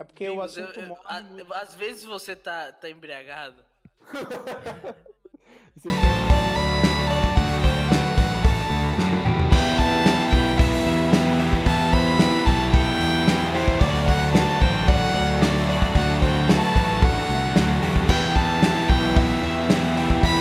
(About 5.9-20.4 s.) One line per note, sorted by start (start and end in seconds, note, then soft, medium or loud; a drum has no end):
5.90 6.81 D3 medium
5.90 6.82 F#3 medium
5.90 6.04 A3 medium
5.90 6.03 D4 medium
5.90 6.02 F#4 medium
5.90 9.48 F#4 medium
5.90 9.48 A4 medium
5.90 6.03 B4 medium
5.90 6.03 D5 loud
5.90 9.48 D5 medium
5.90 7.33 A5 medium
5.90 snare soft
6.01 6.45 A1 loud
6.01 6.82 A3 medium
6.01 6.83 D4 medium
6.01 6.83 F#4 medium
6.01 6.30 C5 medium
6.01 6.27 A5 loud
6.01 kick loud
6.01 open hi-hat medium
6.28 6.55 D5 medium
6.28 6.57 A5 loud
6.28 kick loud
6.28 open hi-hat medium
6.56 7.19 D2 loud
6.56 7.09 D5 medium
6.56 7.08 B5 loud
6.56 open hi-hat medium
6.82 7.34 D3 loud
6.82 7.35 F#3 loud
6.82 7.10 A3 loud
6.82 7.09 D4 loud
6.82 7.07 F#4 loud
6.82 snare loud
6.82 open hi-hat medium
7.07 7.37 D4 medium
7.07 7.37 F#4 medium
7.07 7.63 D5 medium
7.07 7.37 A5 loud
7.07 open hi-hat medium
7.11 7.36 A3 medium
7.24 kick medium
7.36 8.00 D2 loud
7.36 8.17 D3 medium
7.36 7.89 F#3 loud
7.36 7.90 A3 loud
7.36 7.91 D4 loud
7.36 7.91 F#4 loud
7.36 7.61 F#5 loud
7.36 13.77 B5 medium
7.36 kick loud
7.36 open hi-hat loud
7.62 7.90 C5 medium
7.62 7.90 G5 medium
7.62 kick medium
7.62 open hi-hat medium
7.88 8.44 F#3 medium
7.88 8.19 A3 medium
7.88 8.17 D4 medium
7.88 8.16 B4 medium
7.88 8.45 F#5 medium
7.88 snare loud
7.88 open hi-hat medium
7.92 8.16 F#4 loud
8.05 snare soft
8.17 8.59 A1 loud
8.17 8.97 A3 medium
8.17 8.98 D4 medium
8.17 8.98 F#4 medium
8.17 8.44 B4 medium
8.17 kick loud
8.17 open hi-hat medium
8.44 8.98 A4 medium
8.44 8.98 A5 loud
8.44 kick loud
8.44 open hi-hat medium
8.70 8.91 D2 medium
8.70 open hi-hat medium
8.97 9.22 F#2 medium
8.97 9.50 D3 loud
8.97 9.50 F#3 loud
8.97 9.25 A3 loud
8.97 9.24 D4 loud
8.97 9.22 F#4 loud
8.97 snare medium
9.13 high tom medium
9.24 9.49 E2 medium
9.24 9.51 A3 medium
9.24 9.50 D4 medium
9.24 9.50 F#4 medium
9.24 9.52 G4 medium
9.24 mid tom loud
9.39 floor tom loud
9.50 10.15 E2 loud
9.50 10.04 E3 medium
9.50 10.05 B3 medium
9.50 10.05 E4 loud
9.50 13.77 G4 medium
9.50 10.07 G4 loud
9.50 10.32 B4 loud
9.50 13.77 B4 medium
9.50 11.64 E5 medium
9.50 9.80 G5 loud
9.50 kick loud
9.50 crash loud
9.50 splash medium
9.78 10.05 B3 medium
9.78 10.06 E4 medium
9.78 10.07 G4 medium
9.78 10.30 A5 loud
9.78 kick medium
9.78 open hi-hat medium
10.04 11.11 E3 medium
10.04 10.33 B3 medium
10.04 10.32 E4 medium
10.04 12.77 G4 medium
10.04 10.31 G4 medium
10.04 snare loud
10.04 open hi-hat medium
10.20 snare soft
10.30 10.74 B1 loud
10.30 11.11 B3 medium
10.30 11.12 E4 medium
10.30 11.13 G4 medium
10.30 11.96 B4 medium
10.30 10.59 G5 loud
10.30 kick medium
10.30 open hi-hat medium
10.58 11.39 E5 medium
10.58 10.85 E5 medium
10.58 kick loud
10.58 open hi-hat loud
10.86 11.48 E2 loud
10.86 11.38 E5 medium
10.86 open hi-hat medium
11.12 11.64 E3 loud
11.12 11.40 B3 loud
11.12 11.39 E4 loud
11.12 11.38 G4 loud
11.12 snare loud
11.12 open hi-hat medium
11.39 11.65 B3 medium
11.39 11.66 E4 medium
11.39 11.66 G4 medium
11.39 11.93 E5 medium
11.39 open hi-hat medium
11.53 kick medium
11.65 12.29 E2 loud
11.65 12.18 E3 medium
11.65 12.19 B3 medium
11.65 12.20 E4 medium
11.65 12.21 G4 loud
11.65 18.05 D5 medium
11.65 11.94 A5 loud
11.65 kick loud
11.65 open hi-hat loud
11.92 12.18 B3 medium
11.92 12.19 E4 medium
11.92 12.19 G4 medium
11.92 12.20 C5 medium
11.92 12.47 B5 loud
11.92 kick medium
11.92 open hi-hat medium
12.19 12.73 E3 medium
12.19 12.48 B3 medium
12.19 12.47 E4 medium
12.19 12.45 G4 medium
12.19 12.45 B4 medium
12.19 snare loud
12.19 open hi-hat medium
12.34 snare soft
12.45 12.89 B1 loud
12.45 13.27 B3 medium
12.45 13.28 E4 medium
12.45 13.28 G4 medium
12.45 12.74 B4 medium
12.45 12.71 A5 loud
12.45 kick medium
12.45 open hi-hat medium
12.72 13.27 A4 medium
12.72 13.49 G5 loud
12.72 kick loud
12.72 open hi-hat medium
13.00 13.63 E2 loud
13.00 open hi-hat medium
13.27 13.79 E3 loud
13.27 13.55 B3 loud
13.27 13.54 E4 loud
13.27 13.52 G4 loud
13.27 snare loud
13.27 open hi-hat medium
13.53 13.81 B3 medium
13.53 13.80 E4 medium
13.53 13.79 G4 medium
13.53 13.81 G4 medium
13.53 13.81 C5 medium
13.53 open hi-hat medium
13.68 kick medium
13.79 14.44 D2 loud
13.79 15.40 D3 medium
13.79 14.33 F#3 loud
13.79 14.34 A3 loud
13.79 14.35 D4 loud
13.79 18.06 F#4 medium
13.79 14.36 F#4 loud
13.79 18.06 A4 medium
13.79 14.07 D5 loud
13.79 14.61 D5 loud
13.79 18.05 A5 medium
13.79 kick loud
13.79 open hi-hat loud
14.08 14.35 A3 medium
14.08 14.35 D4 medium
14.08 14.37 F#4 medium
14.08 14.33 F#5 loud
14.08 kick medium
14.08 open hi-hat medium
14.34 15.94 D3 loud
14.34 15.41 F#3 medium
14.34 14.62 A3 medium
14.34 14.61 D4 medium
14.34 14.60 F#4 medium
14.34 14.62 B4 medium
14.34 14.63 A5 loud
14.34 snare loud
14.34 open hi-hat medium
14.49 snare soft
14.60 15.03 A1 loud
14.60 15.41 A3 medium
14.60 15.41 D4 medium
14.60 15.42 F#4 medium
14.60 14.88 C5 medium
14.60 14.89 G5 loud
14.60 kick medium
14.60 open hi-hat medium
14.88 15.14 D5 medium
14.88 15.43 F#5 loud
14.88 kick loud
14.88 open hi-hat loud
15.14 15.77 D2 loud
15.14 15.68 D5 medium
15.14 open hi-hat medium
15.40 15.93 D3 loud
15.40 15.93 F#3 loud
15.40 15.69 A3 loud
15.40 15.67 D4 loud
15.40 15.66 F#4 loud
15.40 15.82 D5 loud
15.40 snare loud
15.40 open hi-hat loud
15.67 15.94 A3 medium
15.67 15.95 D4 medium
15.67 15.95 F#4 medium
15.67 16.21 D5 medium
15.67 open hi-hat medium
15.82 kick medium
15.94 16.58 D2 loud
15.94 16.75 D3 medium
15.94 16.46 F#3 medium
15.94 16.47 A3 medium
15.94 16.48 D4 medium
15.94 16.49 F#4 loud
15.94 16.20 F#5 loud
15.94 kick loud
15.94 open hi-hat loud
16.21 16.47 A3 medium
16.21 16.48 D4 medium
16.21 16.49 F#4 medium
16.21 16.49 C5 medium
16.21 16.52 G5 medium
16.21 kick medium
16.21 open hi-hat medium
16.47 17.02 D3 medium
16.47 17.02 F#3 medium
16.47 16.76 A3 medium
16.47 16.75 D4 medium
16.47 16.73 F#4 medium
16.47 16.74 B4 medium
16.47 17.05 A5 loud
16.47 snare loud
16.47 open hi-hat medium
16.63 snare soft
16.74 17.17 A1 loud
16.74 17.54 A3 medium
16.74 17.55 D4 medium
16.74 17.55 F#4 medium
16.74 17.02 B4 medium
16.74 kick medium
16.74 open hi-hat medium
17.02 17.56 A4 medium
17.02 17.83 F#5 loud
17.02 kick loud
17.02 open hi-hat medium
17.29 17.53 C2 medium
17.29 open hi-hat medium
17.53 17.80 D2 medium
17.53 18.07 D3 loud
17.53 18.07 F#3 loud
17.53 17.83 A3 loud
17.53 17.82 D4 loud
17.53 17.80 F#4 loud
17.53 snare loud
17.53 open hi-hat medium
17.81 18.07 E2 medium
17.81 18.08 A3 medium
17.81 18.08 D4 medium
17.81 18.07 F#4 medium
17.81 18.09 G4 medium
17.81 open hi-hat medium
17.96 kick medium
18.08 18.71 E2 loud
18.08 18.61 E3 medium
18.08 18.62 B3 medium
18.08 18.63 E4 loud
18.08 20.40 E4 medium
18.08 18.64 G4 loud
18.08 20.40 G4 medium
18.08 18.90 B4 medium
18.08 20.22 B4 medium
18.08 18.37 G5 loud
18.08 20.40 G5 medium
18.08 kick loud
18.08 crash loud
18.36 18.62 B3 medium
18.36 18.63 E4 medium
18.36 18.63 G4 medium
18.36 18.90 A5 loud
18.36 kick medium
18.36 open hi-hat medium
18.62 19.68 E3 medium
18.62 18.91 B3 medium
18.62 18.90 E4 medium
18.62 20.40 G4 medium
18.62 18.88 G4 medium
18.62 snare loud
18.62 open hi-hat medium
18.76 snare soft
18.88 19.31 B1 loud
18.88 19.68 B3 medium
18.88 19.69 E4 medium
18.88 19.70 G4 medium
18.88 20.40 B4 medium
18.88 19.20 G5 loud
18.88 kick loud
18.88 open hi-hat medium
19.16 19.42 E5 loud
19.16 19.97 E5 medium
19.16 kick loud
19.16 open hi-hat loud
19.42 20.05 E2 loud
19.42 19.95 E5 medium
19.42 open hi-hat medium
19.68 20.21 E3 loud
19.68 19.97 B3 loud
19.68 19.96 E4 loud
19.68 19.95 G4 loud
19.68 snare loud
19.68 open hi-hat loud
19.96 20.22 B3 medium
19.96 20.23 E4 medium
19.96 20.24 G4 medium
19.96 20.40 E5 medium
19.96 open hi-hat medium
20.10 kick medium
20.22 20.40 E2 loud
20.22 20.40 E3 medium
20.22 20.40 B3 loud
20.22 20.40 E4 loud
20.22 20.40 G4 medium
20.22 20.40 A4 medium
20.22 20.40 B5 loud
20.22 kick loud
20.22 open hi-hat loud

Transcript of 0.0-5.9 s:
porque amigos, o assunto. Eu, eu, às vezes você tá, tá embriagado. você